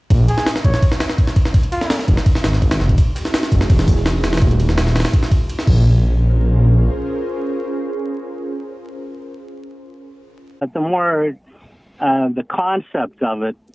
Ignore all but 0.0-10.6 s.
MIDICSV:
0, 0, Header, 1, 5, 480
1, 0, Start_track
1, 0, Key_signature, -5, "minor"
1, 0, Tempo, 359281
1, 140, Time_signature, 4, 2, 24, 8
1, 14176, End_track
2, 0, Start_track
2, 0, Title_t, "Muted trumpet"
2, 0, Program_c, 0, 59
2, 379, Note_on_c, 0, 68, 93
2, 669, Note_off_c, 0, 68, 0
2, 860, Note_on_c, 0, 73, 95
2, 1149, Note_off_c, 0, 73, 0
2, 2300, Note_on_c, 0, 65, 93
2, 2663, Note_off_c, 0, 65, 0
2, 14176, End_track
3, 0, Start_track
3, 0, Title_t, "Ambient pad"
3, 0, Program_c, 1, 92
3, 3981, Note_on_c, 1, 61, 97
3, 3982, Note_on_c, 1, 57, 107
3, 3983, Note_on_c, 1, 64, 98
3, 3983, Note_on_c, 1, 66, 98
3, 3983, Note_on_c, 1, 68, 119
3, 5854, Note_off_c, 1, 57, 0
3, 5854, Note_off_c, 1, 61, 0
3, 5855, Note_off_c, 1, 64, 0
3, 5855, Note_off_c, 1, 66, 0
3, 5855, Note_off_c, 1, 68, 0
3, 7579, Note_on_c, 1, 72, 106
3, 7580, Note_on_c, 1, 65, 90
3, 7580, Note_on_c, 1, 68, 89
3, 7580, Note_on_c, 1, 70, 89
3, 7581, Note_on_c, 1, 61, 95
3, 12050, Note_off_c, 1, 68, 0
3, 12050, Note_off_c, 1, 72, 0
3, 12051, Note_off_c, 1, 61, 0
3, 12051, Note_off_c, 1, 65, 0
3, 12051, Note_off_c, 1, 70, 0
3, 14176, End_track
4, 0, Start_track
4, 0, Title_t, "Detuned saw bass"
4, 0, Program_c, 2, 39
4, 139, Note_on_c, 2, 34, 101
4, 357, Note_off_c, 2, 34, 0
4, 861, Note_on_c, 2, 34, 106
4, 971, Note_off_c, 2, 34, 0
4, 2782, Note_on_c, 2, 29, 105
4, 2892, Note_off_c, 2, 29, 0
4, 3259, Note_on_c, 2, 32, 80
4, 3721, Note_off_c, 2, 32, 0
4, 3739, Note_on_c, 2, 29, 95
4, 3957, Note_off_c, 2, 29, 0
4, 4700, Note_on_c, 2, 30, 107
4, 4811, Note_off_c, 2, 30, 0
4, 4941, Note_on_c, 2, 28, 81
4, 5882, Note_off_c, 2, 28, 0
4, 5901, Note_on_c, 2, 27, 83
4, 6602, Note_off_c, 2, 27, 0
4, 6620, Note_on_c, 2, 27, 105
4, 6731, Note_off_c, 2, 27, 0
4, 7580, Note_on_c, 2, 34, 97
4, 9207, Note_off_c, 2, 34, 0
4, 14176, End_track
5, 0, Start_track
5, 0, Title_t, "Drums"
5, 140, Note_on_c, 9, 36, 110
5, 140, Note_on_c, 9, 51, 88
5, 273, Note_off_c, 9, 36, 0
5, 273, Note_off_c, 9, 51, 0
5, 380, Note_on_c, 9, 51, 70
5, 504, Note_on_c, 9, 38, 48
5, 513, Note_off_c, 9, 51, 0
5, 620, Note_off_c, 9, 38, 0
5, 620, Note_on_c, 9, 38, 118
5, 620, Note_on_c, 9, 51, 91
5, 743, Note_off_c, 9, 38, 0
5, 743, Note_on_c, 9, 38, 60
5, 754, Note_off_c, 9, 51, 0
5, 861, Note_on_c, 9, 36, 97
5, 862, Note_on_c, 9, 51, 70
5, 877, Note_off_c, 9, 38, 0
5, 984, Note_on_c, 9, 38, 50
5, 995, Note_off_c, 9, 36, 0
5, 996, Note_off_c, 9, 51, 0
5, 1101, Note_on_c, 9, 36, 117
5, 1101, Note_on_c, 9, 51, 91
5, 1117, Note_off_c, 9, 38, 0
5, 1223, Note_on_c, 9, 38, 51
5, 1235, Note_off_c, 9, 36, 0
5, 1235, Note_off_c, 9, 51, 0
5, 1339, Note_off_c, 9, 38, 0
5, 1339, Note_on_c, 9, 38, 107
5, 1339, Note_on_c, 9, 51, 81
5, 1462, Note_off_c, 9, 38, 0
5, 1462, Note_on_c, 9, 38, 52
5, 1473, Note_off_c, 9, 51, 0
5, 1580, Note_on_c, 9, 36, 86
5, 1580, Note_on_c, 9, 51, 64
5, 1596, Note_off_c, 9, 38, 0
5, 1702, Note_on_c, 9, 38, 44
5, 1713, Note_off_c, 9, 51, 0
5, 1714, Note_off_c, 9, 36, 0
5, 1819, Note_on_c, 9, 51, 81
5, 1820, Note_on_c, 9, 36, 100
5, 1835, Note_off_c, 9, 38, 0
5, 1943, Note_on_c, 9, 38, 44
5, 1953, Note_off_c, 9, 51, 0
5, 1954, Note_off_c, 9, 36, 0
5, 2059, Note_on_c, 9, 51, 89
5, 2061, Note_on_c, 9, 36, 107
5, 2077, Note_off_c, 9, 38, 0
5, 2183, Note_off_c, 9, 51, 0
5, 2183, Note_on_c, 9, 51, 46
5, 2195, Note_off_c, 9, 36, 0
5, 2301, Note_off_c, 9, 51, 0
5, 2301, Note_on_c, 9, 51, 70
5, 2424, Note_on_c, 9, 38, 49
5, 2435, Note_off_c, 9, 51, 0
5, 2540, Note_off_c, 9, 38, 0
5, 2540, Note_on_c, 9, 38, 119
5, 2540, Note_on_c, 9, 51, 94
5, 2664, Note_off_c, 9, 38, 0
5, 2664, Note_on_c, 9, 38, 40
5, 2674, Note_off_c, 9, 51, 0
5, 2780, Note_on_c, 9, 51, 72
5, 2781, Note_on_c, 9, 36, 98
5, 2798, Note_off_c, 9, 38, 0
5, 2904, Note_on_c, 9, 38, 53
5, 2914, Note_off_c, 9, 51, 0
5, 2915, Note_off_c, 9, 36, 0
5, 3020, Note_on_c, 9, 51, 91
5, 3021, Note_on_c, 9, 36, 117
5, 3037, Note_off_c, 9, 38, 0
5, 3144, Note_on_c, 9, 38, 42
5, 3153, Note_off_c, 9, 51, 0
5, 3155, Note_off_c, 9, 36, 0
5, 3259, Note_off_c, 9, 38, 0
5, 3259, Note_on_c, 9, 38, 110
5, 3259, Note_on_c, 9, 51, 84
5, 3383, Note_off_c, 9, 38, 0
5, 3383, Note_on_c, 9, 38, 36
5, 3393, Note_off_c, 9, 51, 0
5, 3499, Note_on_c, 9, 51, 65
5, 3501, Note_on_c, 9, 36, 87
5, 3516, Note_off_c, 9, 38, 0
5, 3622, Note_off_c, 9, 51, 0
5, 3622, Note_on_c, 9, 38, 104
5, 3622, Note_on_c, 9, 51, 78
5, 3634, Note_off_c, 9, 36, 0
5, 3741, Note_off_c, 9, 38, 0
5, 3741, Note_on_c, 9, 38, 36
5, 3756, Note_off_c, 9, 51, 0
5, 3863, Note_on_c, 9, 51, 61
5, 3864, Note_on_c, 9, 36, 85
5, 3874, Note_off_c, 9, 38, 0
5, 3978, Note_on_c, 9, 82, 90
5, 3980, Note_off_c, 9, 51, 0
5, 3980, Note_on_c, 9, 51, 88
5, 3981, Note_off_c, 9, 36, 0
5, 3981, Note_on_c, 9, 36, 111
5, 4112, Note_off_c, 9, 82, 0
5, 4113, Note_off_c, 9, 51, 0
5, 4115, Note_off_c, 9, 36, 0
5, 4212, Note_on_c, 9, 38, 59
5, 4221, Note_on_c, 9, 51, 70
5, 4224, Note_on_c, 9, 82, 72
5, 4345, Note_off_c, 9, 38, 0
5, 4345, Note_on_c, 9, 38, 49
5, 4355, Note_off_c, 9, 51, 0
5, 4358, Note_off_c, 9, 82, 0
5, 4458, Note_off_c, 9, 38, 0
5, 4458, Note_on_c, 9, 38, 116
5, 4462, Note_off_c, 9, 38, 0
5, 4462, Note_on_c, 9, 38, 123
5, 4462, Note_on_c, 9, 51, 90
5, 4464, Note_on_c, 9, 82, 84
5, 4584, Note_off_c, 9, 38, 0
5, 4584, Note_on_c, 9, 38, 59
5, 4595, Note_off_c, 9, 51, 0
5, 4598, Note_off_c, 9, 82, 0
5, 4698, Note_on_c, 9, 82, 72
5, 4701, Note_on_c, 9, 36, 98
5, 4702, Note_on_c, 9, 51, 71
5, 4718, Note_off_c, 9, 38, 0
5, 4823, Note_on_c, 9, 38, 51
5, 4832, Note_off_c, 9, 82, 0
5, 4835, Note_off_c, 9, 36, 0
5, 4835, Note_off_c, 9, 51, 0
5, 4937, Note_on_c, 9, 46, 88
5, 4941, Note_on_c, 9, 36, 113
5, 4942, Note_on_c, 9, 51, 92
5, 4957, Note_off_c, 9, 38, 0
5, 5064, Note_on_c, 9, 38, 52
5, 5070, Note_off_c, 9, 46, 0
5, 5075, Note_off_c, 9, 36, 0
5, 5075, Note_off_c, 9, 51, 0
5, 5175, Note_on_c, 9, 82, 65
5, 5181, Note_on_c, 9, 36, 98
5, 5181, Note_on_c, 9, 46, 82
5, 5198, Note_off_c, 9, 38, 0
5, 5303, Note_on_c, 9, 38, 42
5, 5309, Note_off_c, 9, 82, 0
5, 5314, Note_off_c, 9, 36, 0
5, 5314, Note_off_c, 9, 46, 0
5, 5420, Note_off_c, 9, 38, 0
5, 5420, Note_on_c, 9, 38, 121
5, 5420, Note_on_c, 9, 51, 92
5, 5424, Note_off_c, 9, 38, 0
5, 5424, Note_on_c, 9, 38, 110
5, 5427, Note_on_c, 9, 82, 85
5, 5549, Note_off_c, 9, 38, 0
5, 5549, Note_on_c, 9, 38, 45
5, 5554, Note_off_c, 9, 51, 0
5, 5561, Note_off_c, 9, 82, 0
5, 5660, Note_off_c, 9, 38, 0
5, 5660, Note_on_c, 9, 38, 103
5, 5660, Note_on_c, 9, 51, 80
5, 5663, Note_on_c, 9, 82, 65
5, 5782, Note_off_c, 9, 38, 0
5, 5782, Note_off_c, 9, 51, 0
5, 5782, Note_on_c, 9, 38, 85
5, 5782, Note_on_c, 9, 51, 66
5, 5796, Note_off_c, 9, 82, 0
5, 5842, Note_off_c, 9, 38, 0
5, 5842, Note_off_c, 9, 51, 0
5, 5842, Note_on_c, 9, 38, 88
5, 5842, Note_on_c, 9, 51, 67
5, 5899, Note_off_c, 9, 51, 0
5, 5899, Note_on_c, 9, 51, 90
5, 5900, Note_on_c, 9, 36, 111
5, 5976, Note_off_c, 9, 38, 0
5, 6024, Note_off_c, 9, 51, 0
5, 6024, Note_on_c, 9, 51, 46
5, 6034, Note_off_c, 9, 36, 0
5, 6141, Note_off_c, 9, 51, 0
5, 6141, Note_on_c, 9, 51, 70
5, 6264, Note_on_c, 9, 38, 48
5, 6274, Note_off_c, 9, 51, 0
5, 6381, Note_off_c, 9, 38, 0
5, 6381, Note_on_c, 9, 38, 121
5, 6381, Note_on_c, 9, 51, 91
5, 6505, Note_off_c, 9, 38, 0
5, 6505, Note_on_c, 9, 38, 38
5, 6514, Note_off_c, 9, 51, 0
5, 6622, Note_off_c, 9, 38, 0
5, 6622, Note_on_c, 9, 38, 89
5, 6622, Note_on_c, 9, 51, 70
5, 6682, Note_off_c, 9, 38, 0
5, 6682, Note_off_c, 9, 51, 0
5, 6682, Note_on_c, 9, 38, 94
5, 6682, Note_on_c, 9, 51, 71
5, 6744, Note_off_c, 9, 38, 0
5, 6744, Note_off_c, 9, 51, 0
5, 6744, Note_on_c, 9, 38, 106
5, 6744, Note_on_c, 9, 51, 81
5, 6860, Note_on_c, 9, 36, 117
5, 6861, Note_off_c, 9, 51, 0
5, 6861, Note_on_c, 9, 51, 92
5, 6878, Note_off_c, 9, 38, 0
5, 6984, Note_on_c, 9, 38, 42
5, 6994, Note_off_c, 9, 36, 0
5, 6995, Note_off_c, 9, 51, 0
5, 7101, Note_on_c, 9, 36, 101
5, 7102, Note_on_c, 9, 51, 81
5, 7117, Note_off_c, 9, 38, 0
5, 7235, Note_off_c, 9, 36, 0
5, 7236, Note_off_c, 9, 51, 0
5, 7342, Note_on_c, 9, 51, 64
5, 7465, Note_on_c, 9, 38, 40
5, 7475, Note_off_c, 9, 51, 0
5, 7581, Note_on_c, 9, 36, 117
5, 7582, Note_on_c, 9, 49, 87
5, 7599, Note_off_c, 9, 38, 0
5, 7714, Note_off_c, 9, 36, 0
5, 7716, Note_off_c, 9, 49, 0
5, 14176, End_track
0, 0, End_of_file